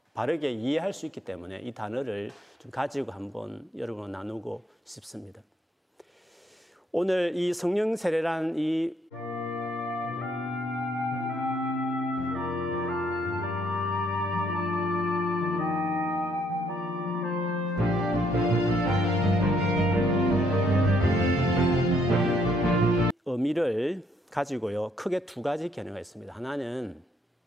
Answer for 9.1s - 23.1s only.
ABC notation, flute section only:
X:1
M:6/8
L:1/8
Q:3/8=111
K:Bb
V:1 name="Flute section"
f6 | g6- | g6 | b3 a3 |
b6 | a6 | g6 | b3 a2 z |
f f f f f f | f f f f f f | d d d d d d | f f f f f f |
f f f f f f |]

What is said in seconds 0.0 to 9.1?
바르게 이해할 수 있기 때문에 이 단어를 좀 가지고 한번 여러분과 나누고 싶습니다. 오늘 이 성령 세례란 이